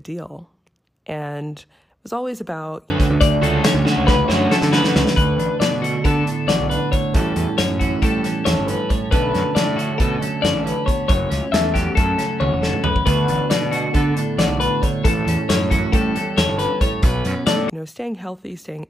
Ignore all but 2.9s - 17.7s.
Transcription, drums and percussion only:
3.00 kick medium
3.00 closed hi-hat medium
3.21 kick loud
3.21 closed hi-hat medium
3.43 closed hi-hat medium
3.64 snare loud
3.64 closed hi-hat loud
3.87 snare medium
4.08 kick loud
4.08 snare medium
4.30 snare medium
4.51 snare medium
4.62 snare medium
4.73 snare medium
4.84 snare medium
4.96 snare loud
5.07 snare medium
5.17 kick loud
5.17 closed hi-hat medium
5.39 closed hi-hat medium
5.61 snare loud
5.61 closed hi-hat medium
5.84 closed hi-hat medium
6.05 kick medium
6.05 closed hi-hat medium
6.27 closed hi-hat medium
6.49 snare loud
6.49 closed hi-hat medium
6.71 closed hi-hat medium
6.93 kick medium
6.93 closed hi-hat medium
7.14 kick loud
7.14 closed hi-hat medium
7.36 closed hi-hat medium
7.58 snare loud
7.58 closed hi-hat medium
7.81 kick medium
7.81 closed hi-hat medium
8.02 kick medium
8.02 closed hi-hat medium
8.24 snare soft
8.24 closed hi-hat medium
8.46 snare loud
8.46 closed hi-hat medium
8.68 closed hi-hat medium
8.90 kick medium
8.90 closed hi-hat medium
9.12 kick loud
9.12 closed hi-hat medium
9.35 snare soft
9.35 closed hi-hat medium
9.56 snare loud
9.56 closed hi-hat medium
9.79 closed hi-hat medium
10.00 kick medium
10.00 closed hi-hat medium
10.22 closed hi-hat medium
10.44 snare loud
10.44 closed hi-hat medium
10.67 closed hi-hat medium
10.88 kick medium
10.88 closed hi-hat medium
11.09 kick loud
11.09 closed hi-hat medium
11.31 snare soft
11.31 closed hi-hat medium
11.54 snare loud
11.54 closed hi-hat medium
11.75 kick medium
11.75 snare soft
11.75 closed hi-hat medium
11.97 kick loud
11.97 closed hi-hat medium
12.19 snare soft
12.19 closed hi-hat medium
12.41 high tom medium
12.63 snare medium
12.73 mid tom medium
12.84 floor tom medium
12.96 kick medium
13.06 kick medium
13.06 closed hi-hat medium
13.28 closed hi-hat medium
13.51 snare loud
13.51 closed hi-hat medium
13.72 closed hi-hat medium
13.94 kick medium
13.94 closed hi-hat medium
14.17 closed hi-hat medium
14.39 snare loud
14.39 closed hi-hat medium
14.61 closed hi-hat medium
14.83 kick medium
14.83 closed hi-hat medium
15.05 kick loud
15.05 closed hi-hat medium
15.28 closed hi-hat medium
15.49 snare loud
15.49 closed hi-hat medium
15.71 kick medium
15.71 closed hi-hat medium
15.93 kick medium
15.93 closed hi-hat medium
16.16 closed hi-hat medium
16.37 snare loud
16.37 closed hi-hat medium
16.59 closed hi-hat medium
16.81 kick medium
16.81 closed hi-hat medium
17.03 kick loud
17.03 closed hi-hat medium
17.25 closed hi-hat medium
17.46 snare loud
17.46 closed hi-hat medium

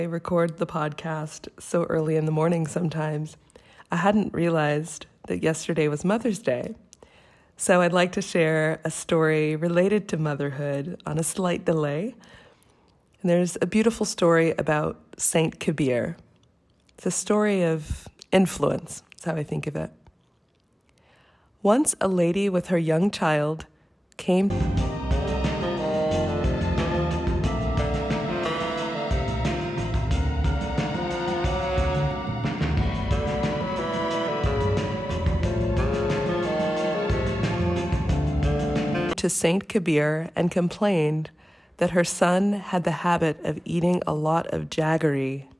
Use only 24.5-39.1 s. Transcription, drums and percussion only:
24.61 kick loud
24.61 closed hi-hat soft
24.61 low conga medium
24.77 kick loud
24.77 closed hi-hat medium
25.11 kick loud
25.11 closed hi-hat medium
25.27 closed hi-hat medium
25.27 high conga medium
25.44 snare loud
25.44 closed hi-hat medium
25.44 muted conga soft
25.61 closed hi-hat soft
25.61 high conga medium
25.77 open hi-hat medium
25.94 closed hi-hat medium
25.94 high conga medium
26.11 closed hi-hat medium
26.28 closed hi-hat soft
26.44 kick medium
26.44 closed hi-hat medium
26.61 closed hi-hat medium
26.61 high conga medium
26.78 snare loud
26.78 closed hi-hat loud
26.78 muted conga soft
26.94 closed hi-hat soft
26.94 high conga medium
27.11 closed hi-hat medium
27.11 low conga medium
27.27 kick loud
27.27 closed hi-hat soft
27.27 low conga medium
27.44 kick loud
27.44 closed hi-hat medium
27.44 muted conga soft
27.61 closed hi-hat soft
27.61 muted conga soft
27.77 kick loud
27.77 closed hi-hat medium
27.94 snare soft
27.94 closed hi-hat medium
27.94 high conga medium
28.10 snare loud
28.10 closed hi-hat medium
28.10 muted conga soft
28.28 high conga medium
28.43 closed hi-hat medium
28.60 closed hi-hat medium
28.60 high conga medium
28.78 closed hi-hat medium
28.78 muted conga soft
28.94 muted conga soft
29.11 kick medium
29.11 closed hi-hat medium
29.27 closed hi-hat medium
29.27 high conga medium
29.44 snare loud
29.44 closed hi-hat loud
29.44 muted conga soft
29.61 closed hi-hat soft
29.61 high conga medium
29.77 closed hi-hat medium
29.77 low conga medium
29.94 kick loud
29.94 closed hi-hat medium
29.94 low conga medium
30.11 kick loud
30.11 closed hi-hat medium
30.11 muted conga soft
30.44 kick loud
30.44 closed hi-hat medium
30.61 closed hi-hat medium
30.61 high conga medium
30.78 snare loud
30.78 closed hi-hat medium
30.78 muted conga soft
30.94 closed hi-hat soft
30.94 muted conga soft
30.94 high conga medium
31.11 closed hi-hat medium
31.28 closed hi-hat medium
31.28 high conga medium
31.44 kick loud
31.44 closed hi-hat medium
31.44 muted conga soft
31.61 closed hi-hat soft
31.78 kick medium
31.78 closed hi-hat medium
31.94 closed hi-hat medium
31.94 high conga medium
32.11 muted conga soft
32.27 muted conga soft
32.27 high conga medium
32.44 snare medium
32.44 low conga medium
32.60 snare loud
32.60 low conga medium
32.77 kick loud
32.77 crash medium
32.77 muted conga soft
32.94 closed hi-hat soft
32.94 muted conga soft
33.11 kick loud
33.11 closed hi-hat medium
33.27 snare soft
33.27 closed hi-hat medium
33.27 high conga medium
33.43 snare loud
33.43 closed hi-hat medium
33.43 muted conga soft
33.61 muted conga soft
33.61 high conga medium
33.76 closed hi-hat medium
33.93 closed hi-hat medium
33.93 high conga medium
34.11 closed hi-hat medium
34.11 muted conga soft
34.27 muted conga soft
34.43 kick medium
34.43 closed hi-hat medium
34.60 closed hi-hat soft
34.60 high conga medium
34.77 snare loud
34.77 closed hi-hat loud
34.93 muted conga soft
34.93 high conga medium
35.09 closed hi-hat medium
35.09 low conga medium
35.26 kick loud
35.26 closed hi-hat medium
35.26 low conga medium
35.43 kick loud
35.43 closed hi-hat medium
35.60 closed hi-hat soft
35.77 kick loud
35.77 closed hi-hat medium
35.93 snare soft
35.93 closed hi-hat medium
35.93 high conga medium
36.10 snare loud
36.10 closed hi-hat medium
36.10 muted conga soft
36.26 closed hi-hat soft
36.26 muted conga soft
36.26 high conga medium
36.43 closed hi-hat medium
36.59 closed hi-hat medium
36.59 high conga medium
36.77 closed hi-hat medium
36.93 muted conga soft
37.09 kick medium
37.09 closed hi-hat medium
37.26 closed hi-hat medium
37.26 high conga medium
37.43 snare loud
37.43 closed hi-hat loud
37.59 closed hi-hat soft
37.59 muted conga soft
37.59 high conga soft
37.76 closed hi-hat medium
37.76 low conga medium
37.92 kick loud
37.92 closed hi-hat soft
37.92 low conga medium
38.09 kick loud
38.09 closed hi-hat medium
38.09 muted conga soft
38.26 closed hi-hat soft
38.26 muted conga soft
38.43 kick loud
38.43 closed hi-hat medium
38.59 closed hi-hat medium
38.59 high conga medium
38.76 snare loud
38.76 closed hi-hat medium
38.76 muted conga soft
38.93 muted conga soft
38.93 high conga medium
39.09 closed hi-hat medium

